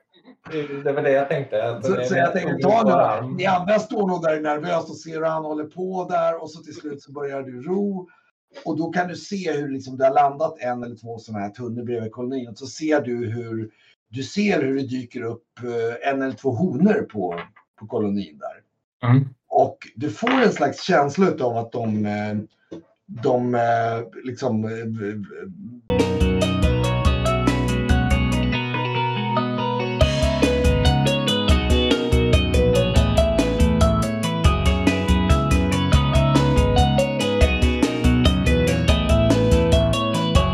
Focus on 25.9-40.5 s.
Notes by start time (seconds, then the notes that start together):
Already playing: F#2 B2 F#4 A#4
25.99 D#4 A#4, snare, closed hi-hat
26.20 F#2 F#3 F#4, kick, closed hi-hat
26.41 D#4 D#5, snare, closed hi-hat
26.62 B1 B2 A#4 B4, kick, closed hi-hat
26.84 F#4 C#5, closed hi-hat
27.05 B1 B2 C#4 F#4 G#4 D#5, kick, closed hi-hat
27.25 F#4 E5, closed hi-hat
27.47 C#4 B4, snare, closed hi-hat
27.68 G#3 F#4, closed hi-hat
27.89 B1 C#4 F#5, kick, closed hi-hat
28.10 B1 B2 G#4 C#5, kick, closed hi-hat
28.32 D#4 B4, closed hi-hat
28.43 F#4
28.52 B2 B3 F#4 A#4 D#5
28.74 D#4 B4
28.85 F#4
28.95 B3 A#4
29.16 G#3 F#4
29.37 B3 D#5
29.58 B2 A#4 B4
29.80 F#4 C#5
30.01 C#2 C#3 B3 D#4 B4 D#5, kick, crash
30.22 C#2 D#4 E5, kick, closed hi-hat
30.42 B3 B4, snare, closed hi-hat
30.64 G#1 G#3 D#4, kick, closed hi-hat
30.85 C#2 F#5, kick, closed hi-hat
31.06 C#5, closed hi-hat
31.27 G#2 G#4 B4, closed hi-hat
31.48 B1 B2 D#4 F#4 D#5, kick, closed hi-hat
31.52 G#4
31.70 B2 F#4 B4, kick, snare, closed hi-hat
31.91 D#4 A#4, snare, closed hi-hat
32.11 B2 F#3 F#4, kick, closed hi-hat
32.33 F#2 D#5, kick, closed hi-hat
32.54 A#1 B4, kick, closed hi-hat
32.73 B2 G#4 C#5, closed hi-hat
32.94 A1 A2 B3 E4 G#4 D#5, kick, closed hi-hat
33.16 A1 E4 E5, kick, closed hi-hat
33.38 B3 B4, snare, closed hi-hat
33.59 E2 A3 E4, kick, closed hi-hat
33.81 A1 E5, kick, closed hi-hat
34.02 C#5, closed hi-hat
34.23 E3 B4, closed hi-hat
34.44 F#1 F#3 E4 G#4 D#5, kick, closed hi-hat
34.66 F#2 G#4 C#5, kick, snare, closed hi-hat
34.87 E4 B4, snare, closed hi-hat
35.07 F#2 B3 G#4, kick, closed hi-hat
35.30 C#2 E5, kick, snare, closed hi-hat
35.51 F#2 B4, kick, snare, closed hi-hat
35.72 C#3 B4 C#5, closed hi-hat
35.92 C#2 C#3 B3 D#4 B4 D#5, kick, closed hi-hat
36.13 C#2 D#4 E5, kick, closed hi-hat
36.35 B3 B4, snare, closed hi-hat
36.56 G#1 G#3 D#4, kick, closed hi-hat
36.76 C#2 F#5, kick, closed hi-hat
36.98 C#5, closed hi-hat
37.19 G#2 G#4 B4, snare, closed hi-hat
37.40 B1 B2 D#4 F#4 G#4 D#5, kick, closed hi-hat
37.62 B2 F#4 B4, kick, snare, closed hi-hat
37.83 D#4 A#4, snare, closed hi-hat
38.04 B2 F#3 F#4, kick, closed hi-hat
38.25 F#2 C#3 D#5, kick, closed hi-hat
38.45 E2 B2 B4, kick, closed hi-hat
38.67 A#2 C#5, snare, closed hi-hat
38.88 A1 A2 B3 E4 G#4 D#5, kick, closed hi-hat
39.09 A1 E4 E5, kick, closed hi-hat
39.30 B3 B4, snare, closed hi-hat
39.51 E2 A3 E4, kick, snare, closed hi-hat
39.72 A1 E5, kick, closed hi-hat
39.93 C#5, closed hi-hat
40.13 E3 B4, snare, closed hi-hat
40.35 F#1 F#3 E4 G#4 C#5, kick, closed hi-hat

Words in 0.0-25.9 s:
Det var det jag tänkte. Att Så, det- så jag tänkte ta nu. Ni andra står nog där nervöst och ser hur han håller på där och så till slut så börjar du ro. Och då kan du se hur liksom det har landat en eller två sådana här tunnor bredvid kolonin. Och så ser du hur du ser hur det dyker upp eh, en eller två honor på, på kolonin där. Mm. Och du får en slags känsla av att de, eh, de eh, liksom